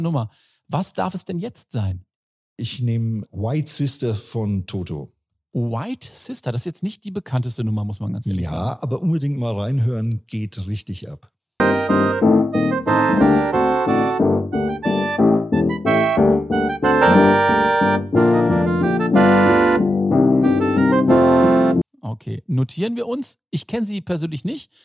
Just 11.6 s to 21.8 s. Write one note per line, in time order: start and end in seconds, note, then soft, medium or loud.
11.60 11.87 A#4 medium
11.60 11.87 D#5 medium
11.60 11.87 G5 medium
11.89 12.03 G1 medium
11.89 12.02 G2 medium
11.89 12.02 D#3 soft
11.89 12.02 A#3 soft
11.89 12.03 C4 soft
11.89 12.03 G4 soft
11.89 12.19 A#4 soft
11.89 12.19 C5 soft
11.89 12.11 D#5 medium
12.21 12.35 A1 medium
12.21 12.35 A2 medium
12.21 12.35 D#3 medium
12.21 12.35 A3 medium
12.21 12.35 C4 medium
12.21 12.35 A4 medium
12.53 12.68 D#1 soft
12.53 12.68 D#2 soft
12.53 12.68 D#3 soft
12.53 12.68 A3 soft
12.53 12.68 C4 soft
12.53 12.68 A4 soft
12.53 12.70 D#5 medium
12.71 12.78 C5 medium
12.87 13.01 A1 soft
12.87 13.01 A2 medium
12.87 13.01 D#3 soft
12.87 13.01 A3 soft
12.87 13.01 C4 soft
12.87 13.17 D#4 medium
12.87 13.17 A4 medium
12.87 13.01 A4 soft
12.87 13.21 C5 medium
13.09 13.12 B1 soft
13.09 13.16 C2 medium
13.16 13.20 C#2 medium
13.16 13.51 D4 medium
13.16 13.51 G4 medium
13.16 13.51 A#4 medium
13.20 13.34 D2 medium
13.20 13.34 D3 medium
13.20 13.34 G3 medium
13.20 13.34 A#3 medium
13.20 13.34 G4 medium
13.52 13.67 D2 soft
13.52 13.67 D3 soft
13.52 13.67 A3 soft
13.52 13.67 C4 soft
13.52 13.86 F#4 medium
13.52 13.67 F#4 soft
13.52 13.86 A4 medium
13.52 13.84 C5 medium
13.86 14.00 A1 soft
13.86 14.00 A2 soft
13.86 14.00 D3 soft
13.86 14.00 A3 soft
13.86 14.00 C4 soft
13.86 14.00 F#4 soft
13.86 14.17 F#4 soft
13.86 14.17 A4 soft
13.86 14.10 D5 medium
14.19 14.33 G1 medium
14.19 14.33 G2 medium
14.19 14.33 D3 medium
14.19 14.33 A3 medium
14.19 14.33 A#3 medium
14.19 14.34 G4 medium
14.53 14.67 D2 soft
14.53 14.67 D3 soft
14.53 14.67 A3 soft
14.53 14.67 A#3 soft
14.53 14.67 G4 soft
14.53 14.68 F#5 medium
14.69 14.76 G5 medium
14.83 15.00 G1 soft
14.83 15.00 G2 soft
14.83 14.99 D3 soft
14.83 14.99 A3 soft
14.83 15.00 A#3 soft
14.83 15.00 G4 soft
14.83 15.16 D5 medium
14.83 15.15 A5 medium
15.18 15.32 A1 medium
15.18 15.32 A2 medium
15.18 15.32 E3 medium
15.18 15.32 A3 medium
15.18 15.32 C#4 medium
15.18 15.32 G4 medium
15.52 15.65 E1 medium
15.52 15.66 E2 soft
15.52 15.65 E3 soft
15.52 15.66 A3 soft
15.52 15.66 C#4 soft
15.52 15.66 G4 soft
15.52 15.60 A5 medium
15.70 15.77 B5 medium
15.84 15.98 A1 medium
15.84 15.98 A2 medium
15.84 15.98 E3 soft
15.84 15.98 A3 soft
15.84 15.98 C#4 soft
15.84 15.98 G4 soft
15.84 16.16 E5 medium
15.84 16.16 G5 medium
15.84 16.16 C#6 medium
16.17 16.31 D2 medium
16.17 16.31 D3 medium
16.17 16.31 G3 medium
16.17 16.31 A#3 medium
16.17 16.31 G4 medium
16.50 16.63 D2 medium
16.50 16.63 D3 medium
16.50 16.63 G3 soft
16.50 16.63 A#3 soft
16.50 16.64 G4 soft
16.50 16.68 F#5 medium
16.69 16.76 G5 medium
16.82 16.96 D2 medium
16.82 16.96 D3 medium
16.82 16.96 A3 soft
16.82 16.96 C4 soft
16.82 16.96 F#4 soft
16.82 17.13 A4 medium
16.82 17.13 C5 medium
16.82 16.91 F#5 medium
17.01 17.07 E2 soft
17.01 17.95 A#4 medium
17.01 17.95 D5 medium
17.01 17.95 G5 medium
17.07 17.11 F2 medium
17.07 17.15 F#2 medium
17.14 17.29 G1 medium
17.14 17.29 G2 medium
17.14 17.28 D3 medium
17.14 17.28 G3 medium
17.14 17.29 A#3 medium
17.14 17.29 G4 medium
17.48 17.62 D2 soft
17.48 17.62 D3 soft
17.48 17.62 G3 soft
17.48 17.62 A#3 soft
17.48 17.62 G4 soft
17.80 17.95 G1 soft
17.80 17.95 G2 soft
17.80 17.95 D3 soft
17.80 17.95 G3 soft
17.80 17.95 A#3 soft
17.80 17.95 G4 soft
18.12 18.46 A#1 medium
18.12 18.46 A#2 medium
18.12 18.45 D3 medium
18.12 18.46 F3 medium
18.12 18.46 A#3 soft
18.12 18.62 A#3 medium
18.12 18.47 D4 medium
18.12 18.32 F4 medium
18.12 18.47 F4 medium
18.33 18.40 D#4 medium
18.47 18.80 F1 soft
18.47 18.79 F2 soft
18.47 18.78 D3 soft
18.47 18.79 F3 soft
18.47 18.80 A#3 soft
18.47 18.65 D4 medium
18.47 18.80 F4 soft
18.65 18.82 F4 medium
18.80 19.12 A#1 soft
18.80 19.12 A#2 soft
18.80 19.10 D3 soft
18.80 19.12 F3 soft
18.80 19.13 A#3 soft
18.80 18.97 G4 medium
18.84 19.14 F4 soft
19.00 19.06 A4 medium
19.12 19.45 G1 medium
19.12 19.45 G2 medium
19.12 19.44 D3 medium
19.12 19.44 G3 medium
19.12 19.45 B3 medium
19.12 19.75 D4 medium
19.12 19.76 F4 medium
19.12 19.46 F4 medium
19.16 19.76 B4 medium
19.45 19.77 D2 soft
19.45 19.75 D3 soft
19.45 19.77 G3 soft
19.45 19.78 B3 soft
19.45 19.78 F4 soft
19.77 20.10 G1 soft
19.77 20.10 G2 soft
19.77 20.09 D3 soft
19.77 20.09 G3 soft
19.77 20.10 B3 soft
19.81 20.11 F4 soft
20.10 20.42 C2 medium
20.10 20.42 C3 medium
20.10 20.41 D#3 medium
20.10 20.42 G3 medium
20.10 20.43 C4 medium
20.10 20.43 G4 medium
20.42 20.75 G1 soft
20.42 20.75 G2 soft
20.42 20.73 D#3 soft
20.42 20.75 G3 soft
20.42 20.75 C4 soft
20.42 20.59 G4 medium
20.42 20.76 G4 soft
20.60 20.77 A4 medium
20.75 21.07 C2 soft
20.75 21.06 C3 soft
20.75 21.06 D#3 soft
20.75 21.07 G3 soft
20.75 21.08 C4 soft
20.75 21.08 G4 soft
20.75 20.92 A#4 medium
20.92 20.99 C5 loud
21.07 21.40 F2 medium
21.07 21.39 C3 medium
21.07 21.40 F3 medium
21.07 21.71 A3 medium
21.07 21.40 A3 medium
21.07 21.71 C4 medium
21.07 21.71 F4 medium
21.07 21.41 F4 medium
21.41 21.73 C2 soft
21.41 21.72 C3 soft
21.41 21.73 F3 soft
21.41 21.74 A3 soft
21.41 21.75 F4 soft
21.74 21.82 F2 soft
21.74 21.82 C3 soft
21.74 21.82 F3 soft
21.74 21.82 A3 soft
21.78 21.82 F4 soft